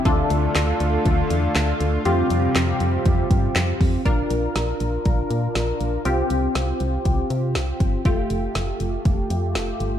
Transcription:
<<
  \new Staff \with { instrumentName = "Analog polysynth" } { \time 4/4 \key f \major \tempo 4 = 120 <d' f' a'>1 | <c' f' g'>1 | <d' f' bes'>1 | <c' f' g'>1 |
<a f' g'>1 | }
  \new Staff \with { instrumentName = "Analog synth pad" } { \clef bass \time 4/4 \key f \major << { f'1~ | f'1 | r1 | r1 |
r1 | } \\ { <d a>1 | <c g>1 | r1 | r1 |
r1 | } >> }
  \new Staff \with { instrumentName = "FM bass" } { \clef bass \time 4/4 \key f \major d,8 d,8 d,8 d,8 d,8 e,8 d,8 d,8 | f,8 f,8 f,8 f,8 f,8 g,8 f,8 f,8 | bes,,8 bes,,8 bes,,8 bes,,8 bes,,8 bes,8 bes,,8 bes,,8 | c,8 c,8 c,8 c,8 c,8 c8 c,8 g,,8 |
f,,8 f,,8 f,,8 f,,8 f,,8 f,8 f,,8 g,,8 | }
  \new DrumStaff \with { instrumentName = "Drums" } \drummode { \time 4/4 <hh bd>8 hh8 <hc hh sn>8 hh8 <hh bd>8 hh8 <hc hh sn>8 hh8 | hh8 hh8 <hc hh sn>8 hh8 <hh bd>8 <hh bd>8 <hc hh sn>8 <hho bd>8 | <hh bd>8 hh8 <hh sn>8 hh8 <hh bd>8 hh8 <hh sn>8 hh8 | hh8 hh8 <hh sn>8 hh8 <hh bd>8 hh8 <hh sn>8 <hh bd>8 |
<hh bd>8 hh8 <hh sn>8 hh8 <hh bd>8 hh8 <hh sn>8 hh8 | }
>>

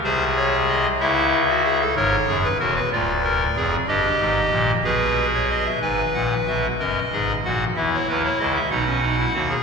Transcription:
<<
  \new Staff \with { instrumentName = "Pipe organ" } { \time 6/8 \key gis \phrygian \tempo 4. = 62 << { bis'8 cis''8 dis''8 e''4. | cis''8. b'16 ais'16 b'16 d''4. | dis''4. b'8. cis''16 dis''16 e''16 | gis''8 fis''8 e''8 dis''4 fis''8 |
e''16 cis''16 b'16 cis''16 dis''16 e''16 fis''4. | } \\ { gis'4. e'8. fis'16 gis'16 a'16 | ais'8 gis'8 fis'8 eis'8 ais'8 gis'8 | g'4. gis'4. | b'4. ais'8 gis'8 fis'8 |
e'4. dis'16 cis'16 dis'16 e'16 fis'16 gis'16 | } >> }
  \new Staff \with { instrumentName = "Pipe organ" } { \clef bass \time 6/8 \key gis \phrygian <bis,, bis,>4. <cis, cis>4. | <gis,, gis,>8 <fis,, fis,>8 <e,, e,>8 <d,, d,>4 <eis,, eis,>8 | <g,, g,>8 <gis,, gis,>8 <ais,, ais,>8 <b,, b,>4. | <gis,, gis,>8 <ais,, ais,>8 <b,, b,>8 <fis,, fis,>8 <gis,, gis,>8 <ais,, ais,>8 |
<e, e>8 <dis, dis>8 <cis, cis>8 <b,, b,>4 <dis, dis>8 | }
>>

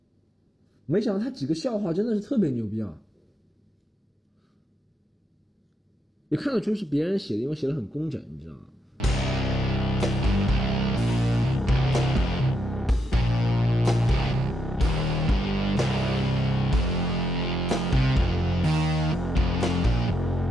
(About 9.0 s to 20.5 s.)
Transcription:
<<
  \new Staff \with { instrumentName = "Distorted electric guitar" } { \clef bass \time 4/4 \key c \minor \tempo 4 = 62 c,4~ c,16 g,16 c,8 bes,8 c,16 c,8 f,16 c,8 | r16 bes,4 c,16 c,8 ees,8 g,8 c,4 | f,4~ f,16 c16 f,8 ees8 f,16 f,8 bes,16 f,8 | }
  \new Staff \with { instrumentName = "Distorted electric guitar" } { \clef bass \time 4/4 \key c \minor c,4~ c,16 g,16 c,8 bes,8 c,16 c,8 f,16 c,8 | r16 bes,4 c,16 c,8 ees,8 g,8 c,4 | f,4~ f,16 c16 f,8 ees8 f,16 f,8 bes,16 f,8 | }
  \new Staff \with { instrumentName = "Distorted electric guitar" } { \clef bass \time 4/4 \key c \minor c,4~ c,16 g,16 c,8 bes,8 c,16 c,8 f,16 c,8 | r16 bes,4 c,16 c,8 ees,8 g,8 c,4 | f,4~ f,16 c16 f,8 ees8 f,16 f,8 bes,16 f,8 | }
  \new Staff \with { instrumentName = "Picked electric bass" } { \clef bass \time 4/4 \key c \minor c,,4~ c,,16 g,,16 c,,8 bes,,8 c,,16 c,,8 f,,16 c,,8 | r16 bes,,4 c,,16 c,,8 ees,,8 g,,8 c,,4 | f,,4~ f,,16 c,16 f,,8 ees,8 f,,16 f,,8 bes,,16 f,,8 | }
  \new DrumStaff \with { instrumentName = "Drums" } \drummode { \time 4/4 <cymc bd>4 <hho sn>16 bd16 bd8 hho8. bd16 <hho sn>16 bd8. | <hho bd>16 bd8. <hho sn>16 bd8. <hho bd>8 bd8 <hho sn>4 | <hho bd>4 <hho sn>16 bd16 bd8 hho8. bd16 <hho sn>16 bd8. | }
>>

